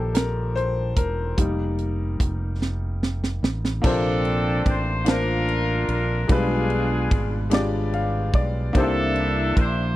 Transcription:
0.00 0.93 A#1 medium
0.00 0.10 D#3 medium
0.00 0.11 F3 medium
0.00 0.11 A#3 soft
0.00 0.11 D4 medium
0.00 1.40 G4 loud
0.00 0.16 A4 medium
0.00 0.14 A#4 medium
0.00 0.55 C5 medium
0.14 0.57 A#4 medium
0.14 snare loud
0.14 closed hi-hat medium
0.55 0.98 C5 medium
0.55 closed hi-hat soft
0.96 1.35 E1 medium
0.96 1.75 A#4 medium
0.96 kick medium
0.96 closed hi-hat medium
1.37 2.16 F1 medium
1.37 3.79 G3 medium
1.37 3.80 A#3 soft
1.37 3.80 D#4 medium
1.37 kick loud
1.37 closed hi-hat medium
1.78 closed hi-hat soft
2.20 3.39 F1 medium
2.20 kick medium
2.20 closed hi-hat medium
2.62 snare medium
3.03 snare medium
3.24 snare medium
3.43 3.81 A1 medium
3.43 snare medium
3.65 snare medium
3.82 4.62 A#1 medium
3.82 5.03 C3 medium
3.82 4.67 A#3 medium
3.82 5.03 C4 medium
3.82 4.67 D4 medium
3.82 4.68 F4 medium
3.82 4.68 A4 medium
3.82 kick loud
3.82 crash medium
3.86 5.04 D4 medium
3.86 4.63 A4 loud
3.86 4.69 C5 medium
4.25 ride soft
4.66 5.85 A1 medium
4.66 5.08 C5 loud
4.66 kick medium
4.66 ride soft
5.04 5.90 A#3 medium
5.04 5.90 D4 medium
5.04 5.91 F4 medium
5.04 5.91 A5 medium
5.04 snare loud
5.04 ride medium
5.09 6.27 D4 medium
5.09 6.27 F4 medium
5.09 5.89 A#4 loud
5.09 5.92 C5 medium
5.49 ride soft
5.88 6.26 A#1 medium
5.88 6.28 A#4 medium
5.88 ride soft
6.27 7.07 B1 medium
6.27 7.48 B2 medium
6.27 7.14 G3 medium
6.27 7.12 G#3 medium
6.27 7.13 D4 medium
6.27 7.49 D4 medium
6.27 7.13 F4 medium
6.27 7.53 G#4 medium
6.27 kick loud
6.27 ride medium
6.31 7.49 F4 medium
6.31 7.14 B4 loud
6.70 ride soft
7.11 8.30 G#1 medium
7.11 kick medium
7.11 ride medium
7.50 8.35 G#3 medium
7.50 8.35 D4 medium
7.50 8.36 F4 medium
7.50 8.36 G4 medium
7.50 snare loud
7.50 ride medium
7.54 8.33 D5 medium
7.93 8.31 F5 medium
7.93 ride soft
8.33 8.71 B1 medium
8.33 8.72 D5 medium
8.33 kick medium
8.33 ride soft
8.73 9.53 C2 loud
8.73 9.94 C3 medium
8.73 9.58 A#3 loud
8.73 9.58 D4 medium
8.73 8.81 D#4 medium
8.73 9.59 G4 medium
8.73 9.60 C5 loud
8.73 kick loud
8.73 ride medium
8.77 9.95 D4 medium
8.77 9.95 E4 medium
8.77 9.54 A4 loud
8.82 9.62 E4 medium
9.16 ride soft
9.57 9.96 A#1 loud
9.57 9.96 C5 loud
9.57 kick medium
9.57 ride soft

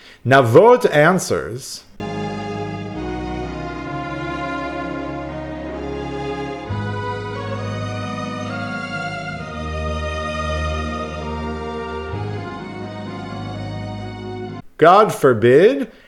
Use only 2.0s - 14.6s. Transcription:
2.00 2.95 G#1 medium
2.00 2.95 G#2 medium
2.00 3.92 G#2 medium
2.00 2.49 D#3 medium
2.00 2.26 F#3 medium
2.00 3.71 F#3 medium
2.00 3.64 B3 medium
2.00 2.95 D#4 medium
2.00 6.65 D#4 medium
2.00 2.68 F4 medium
2.00 2.96 G#4 medium
2.00 2.96 F5 medium
2.00 2.68 G#5 medium
2.00 2.97 G#5 medium
2.27 2.72 F#3 medium
2.50 3.42 D#3 medium
2.73 3.18 F#3 medium
2.95 3.86 B1 medium
2.95 3.86 B2 medium
2.95 3.43 D#4 medium
2.95 4.11 D#4 medium
2.95 3.42 F#4 medium
2.95 3.89 D#5 medium
2.95 3.41 F#5 medium
2.95 3.44 F#5 medium
3.19 3.92 F#3 soft
3.41 3.92 D#3 soft
3.41 5.30 C#4 medium
3.41 5.28 F4 loud
3.41 5.28 F5 medium
3.41 5.30 F5 medium
3.65 3.92 B3 medium
3.88 6.65 C#2 medium
3.88 6.65 C#3 medium
3.88 6.73 C#3 medium
3.88 6.64 F3 medium
3.88 5.73 C#5 medium
4.12 6.45 D#4 medium
4.35 4.80 F3 soft
4.58 5.04 C#4 soft
4.82 5.28 F3 medium
5.05 5.51 C#4 soft
5.28 6.23 F3 medium
5.28 5.77 B3 medium
5.28 5.76 D#4 medium
5.28 5.76 D#5 medium
5.28 5.79 D#5 medium
5.53 5.99 C#4 medium
5.76 6.67 F4 medium
5.76 6.72 F4 medium
5.76 6.69 G#4 loud
5.76 6.69 F5 medium
5.76 6.68 G#5 medium
5.76 6.72 G#5 medium
6.00 6.72 C#4 soft
6.24 6.73 F3 medium
6.46 8.47 D#4 medium
6.68 9.34 G#1 medium
6.68 9.35 G#2 medium
6.68 9.42 G#2 medium
6.68 8.00 G#2 medium
6.68 9.34 F#3 medium
6.68 9.34 B3 medium
6.68 7.34 G#4 medium
6.68 7.34 B4 loud
6.68 9.35 F#5 medium
6.68 7.35 B5 medium
6.68 7.36 B5 medium
6.92 9.15 B3 medium
7.14 7.57 D#3 medium
7.36 7.80 F#3 soft
7.36 7.59 A#4 medium
7.36 7.58 C#5 loud
7.36 7.58 C#6 medium
7.36 7.61 C#6 medium
7.58 8.02 D#3 soft
7.58 8.50 B4 medium
7.58 8.47 D#5 medium
7.58 8.49 D#6 medium
7.58 8.51 D#6 medium
7.81 8.24 F#3 soft
8.03 8.92 D#3 soft
8.26 8.70 F#3 medium
8.48 12.38 D#4 medium
8.48 9.12 C#5 medium
8.48 9.39 F5 loud
8.48 9.39 F6 loud
8.48 9.12 F6 medium
8.71 9.42 F#3 soft
8.94 9.37 D#3 medium
9.16 9.42 B3 soft
9.38 12.12 D#2 medium
9.38 12.16 D#3 medium
9.38 11.96 F3 medium
9.38 11.96 A#3 medium
9.38 11.23 A#4 medium
9.38 11.21 D#5 loud
9.38 12.10 F5 medium
9.38 11.24 D#6 medium
9.38 11.22 D#6 medium
9.61 11.88 G4 medium
9.84 10.29 F3 soft
10.07 10.52 A#3 soft
10.30 10.75 F3 medium
10.76 11.66 F3 soft
10.99 11.43 A#3 medium
11.21 12.16 F4 medium
11.21 12.12 G4 medium
11.21 12.11 A#4 medium
11.21 12.12 A#5 medium
11.21 12.16 A#5 medium
11.44 12.16 A#3 soft
11.67 12.16 F3 soft
11.89 12.16 G4 soft
12.12 14.61 G#1 medium
12.12 14.61 G#2 medium
12.12 13.49 G#2 medium
12.12 13.97 F#3 medium
12.12 13.97 B3 medium
12.12 12.37 D#4 medium
12.12 12.36 G#4 medium
12.12 14.61 F#5 medium
12.12 12.35 G#5 medium
12.12 12.38 G#5 medium
12.35 14.61 B3 medium
12.35 12.60 C#4 medium
12.35 12.59 F4 medium
12.35 12.59 F5 medium
12.35 12.62 F5 medium
12.58 13.04 D#3 soft
12.58 12.83 D#4 medium
12.58 12.82 F#4 medium
12.58 12.82 F#5 medium
12.58 12.85 F#5 medium
12.81 13.27 F#3 soft
12.81 13.07 B3 medium
12.81 13.06 D#4 medium
12.81 13.04 D#5 medium
12.81 13.06 D#5 medium
13.05 13.51 D#3 soft
13.05 13.31 C#4 medium
13.05 13.30 F4 medium
13.05 13.28 F5 medium
13.05 13.32 F5 medium
13.28 13.74 F#3 soft
13.28 13.55 A#3 medium
13.28 13.52 C#5 medium
13.28 13.55 C#5 medium
13.32 13.54 C#4 medium
13.52 14.47 D#3 soft
13.52 14.01 B3 medium
13.52 14.01 D#4 medium
13.52 14.00 D#5 medium
13.52 14.03 D#5 medium
13.75 14.23 F#3 soft
13.99 14.61 F#3 medium
13.99 14.61 B3 medium
13.99 14.48 D#4 medium
13.99 14.49 F#4 medium
13.99 14.61 G#4 soft
13.99 14.48 F#5 medium
13.99 14.50 F#5 medium
14.24 14.61 F#3 soft
14.48 14.61 D#3 soft
14.48 14.61 C#4 medium
14.48 14.61 F4 medium
14.48 14.61 F5 medium

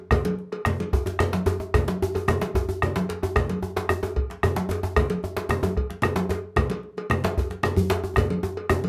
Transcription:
0.11 bombo rim medium
0.11 bombo low loud
0.11 cowbell medium
0.11 low conga medium
0.11 djembe bass medium
0.25 cowbell medium
0.25 djembe slap medium
0.25 high conga medium
0.38 djembe slap soft
0.52 bombo rim soft
0.52 cowbell soft
0.52 high conga soft
0.65 bombo rim medium
0.65 djembe slap medium
0.65 djembe tone medium
0.65 high conga soft
0.65 djembe bass medium
0.65 low conga medium
0.80 cowbell soft
0.80 high conga medium
0.93 bombo rim soft
0.93 bombo low medium
0.93 cowbell soft
0.93 djembe tone medium
1.06 bombo rim soft
1.06 djembe slap medium
1.06 djembe tone medium
1.06 high conga soft
1.19 bombo rim medium
1.19 cowbell medium
1.19 djembe tone medium
1.19 djembe bass medium
1.19 low conga medium
1.33 djembe slap medium
1.33 djembe slap soft
1.33 high conga medium
1.46 cowbell soft
1.46 djembe slap medium
1.46 djembe tone medium
1.46 djembe tone loud
1.60 djembe tone medium
1.74 bombo rim medium
1.74 bombo low medium
1.74 cowbell medium
1.74 djembe tone medium
1.74 djembe bass medium
1.74 low conga medium
1.88 bombo rim soft
1.88 djembe slap medium
1.88 high conga soft
2.02 djembe tone loud
2.14 bombo rim soft
2.14 cowbell soft
2.14 high conga soft
2.14 djembe tone medium
2.28 bombo rim medium
2.28 djembe slap medium
2.28 high conga soft
2.28 djembe tone medium
2.28 low conga medium
2.28 djembe bass medium
2.41 bombo rim soft
2.41 cowbell soft
2.41 djembe slap medium
2.41 high conga soft
2.54 bombo low medium
2.54 cowbell soft
2.54 djembe tone loud
2.69 djembe tone medium
2.82 bombo rim loud
2.82 cowbell soft
2.82 djembe slap soft
2.82 djembe tone medium
2.82 djembe bass medium
2.82 low conga medium
2.96 djembe slap medium
2.96 high conga medium
3.09 cowbell soft
3.09 djembe slap medium
3.23 bombo rim soft
3.23 djembe tone loud
3.36 bombo rim medium
3.36 bombo low medium
3.36 cowbell medium
3.36 djembe bass medium
3.36 low conga medium
3.49 cowbell medium
3.49 djembe slap medium
3.49 high conga medium
3.63 djembe slap soft
3.63 djembe tone medium
3.76 bombo rim soft
3.76 cowbell soft
3.76 djembe slap medium
3.76 high conga soft
3.89 bombo rim medium
3.89 djembe slap medium
3.89 djembe tone medium
3.89 high conga soft
3.89 djembe tone medium
3.89 djembe bass medium
4.03 cowbell soft
4.03 djembe tone loud
4.16 bombo rim soft
4.16 bombo low medium
4.16 cowbell soft
4.30 bombo rim soft
4.30 djembe slap medium
4.30 high conga soft
4.43 bombo rim medium
4.43 cowbell soft
4.43 djembe tone medium
4.43 djembe bass medium
4.43 low conga medium
4.56 djembe slap medium
4.56 high conga medium
4.59 djembe slap soft
4.69 djembe slap medium
4.69 djembe tone medium
4.71 cowbell soft
4.71 djembe tone medium
4.83 djembe tone medium
4.96 bombo rim medium
4.96 bombo low medium
4.96 cowbell medium
4.96 djembe bass medium
4.96 low conga medium
5.10 cowbell medium
5.10 djembe slap medium
5.10 high conga soft
5.23 djembe slap soft
5.23 djembe tone medium
5.37 bombo rim soft
5.37 cowbell soft
5.37 djembe slap medium
5.37 high conga soft
5.49 bombo rim medium
5.49 djembe slap medium
5.49 djembe tone medium
5.49 high conga soft
5.49 djembe bass medium
5.49 low conga medium
5.63 cowbell soft
5.63 djembe tone loud
5.63 high conga medium
5.77 bombo rim soft
5.77 bombo low medium
5.77 cowbell soft
5.90 bombo rim soft
5.90 djembe slap medium
5.90 high conga soft
6.02 bombo rim medium
6.02 cowbell medium
6.02 djembe tone medium
6.02 low conga medium
6.02 djembe bass medium
6.16 djembe slap medium
6.16 high conga medium
6.29 cowbell medium
6.29 djembe slap medium
6.29 djembe tone medium
6.56 bombo rim medium
6.56 bombo low medium
6.56 cowbell medium
6.56 djembe bass medium
6.56 low conga medium
6.70 cowbell medium
6.70 djembe slap medium
6.70 high conga medium
6.83 djembe slap soft
6.97 bombo rim soft
6.97 cowbell medium
6.97 high conga soft
7.10 bombo rim loud
7.10 djembe slap medium
7.10 high conga soft
7.10 djembe tone medium
7.10 low conga medium
7.10 djembe bass medium
7.24 cowbell soft
7.24 djembe slap loud
7.24 high conga medium
7.37 bombo rim soft
7.37 bombo low medium
7.37 cowbell soft
7.37 djembe tone medium
7.50 bombo rim soft
7.50 djembe slap medium
7.50 high conga soft
7.63 bombo rim medium
7.63 cowbell soft
7.63 djembe tone medium
7.63 low conga medium
7.63 djembe bass medium
7.76 high conga medium
7.76 djembe bass medium
7.90 cowbell soft
7.90 djembe slap loud
7.90 djembe slap medium
7.90 djembe tone medium
8.04 djembe tone medium
8.16 bombo rim medium
8.16 bombo low medium
8.16 cowbell medium
8.16 djembe slap soft
8.16 djembe tone medium
8.16 low conga medium
8.16 djembe bass medium
8.30 cowbell soft
8.30 high conga medium
8.43 bombo rim soft
8.43 high conga soft
8.43 djembe tone medium
8.57 bombo rim soft
8.57 cowbell soft
8.70 bombo rim medium
8.70 djembe slap medium
8.70 djembe tone loud
8.70 djembe tone medium
8.70 low conga medium
8.70 djembe bass medium
8.84 cowbell soft
8.84 high conga medium

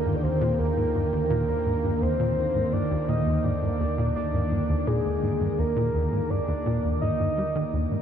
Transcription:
0.00 8.02 D#2 medium
0.00 8.02 D3 medium
0.00 8.02 D#3 medium
0.00 8.02 A#3 medium
0.00 8.02 F4 medium
0.00 0.17 A#4 loud
0.00 8.02 G5 medium
0.05 0.14 G2 medium
0.16 0.24 D5 medium
0.23 0.28 D#2 loud
0.23 0.60 C5 loud
0.41 0.54 A#2 loud
0.59 0.72 D#2 medium
0.59 1.29 A#4 loud
0.77 0.86 G#2 medium
0.95 1.03 G2 medium
1.13 1.18 D#2 medium
1.30 1.43 A#2 medium
1.30 2.03 A#4 loud
1.48 1.61 D#2 medium
1.66 1.75 G#2 medium
1.84 1.93 G2 medium
2.02 2.07 D#2 loud
2.02 2.74 C5 loud
2.20 2.33 A#2 loud
2.37 2.50 D#2 medium
2.55 2.64 G#2 medium
2.73 2.82 G2 medium
2.73 3.10 D5 loud
2.91 2.96 D#2 loud
3.08 3.22 A#2 loud
3.08 3.37 D#5 loud
3.26 3.40 D#2 medium
3.37 3.46 D#5 medium
3.44 3.53 G#2 medium
3.44 4.15 D5 loud
3.62 3.71 G2 medium
3.80 3.85 D#2 loud
3.98 4.11 A#2 loud
4.16 4.29 D#2 medium
4.16 4.89 D5 loud
4.34 4.42 G#2 medium
4.52 4.60 G2 medium
4.69 4.75 D#2 loud
4.87 5.00 A#2 loud
4.87 5.60 G#4 medium
5.05 5.18 D#2 medium
5.23 5.32 G#2 medium
5.41 5.50 G2 medium
5.58 5.64 D#2 loud
5.58 6.32 A#4 loud
5.76 5.90 A#2 loud
5.94 6.08 D#2 medium
6.12 6.21 G#2 medium
6.30 6.39 G2 medium
6.30 7.01 D5 loud
6.48 6.53 D#2 loud
6.66 6.79 A#2 loud
6.84 6.97 D#2 medium
7.01 7.11 G#2 medium
7.01 8.02 D#5 loud
7.20 7.28 G2 medium
7.38 7.43 G3 medium
7.55 7.64 D#3 loud
7.73 7.86 D#2 loud
7.91 7.96 G#2 medium

